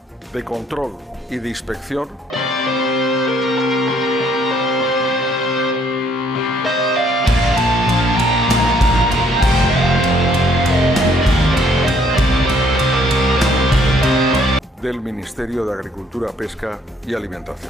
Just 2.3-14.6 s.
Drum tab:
CC |--------|--------|x------x|--------|
RD |--------|--------|-xxxxxx-|-xxxxxxx|
SD |--------|--------|----o---|----o---|
BD |--------|--------|o----o-o|-----o--|

CC |--------|
RD |xxxxxxxx|
SD |----o---|
BD |o----o--|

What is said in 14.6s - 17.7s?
del Ministerio de Agricultura, Pesca y Alimentación.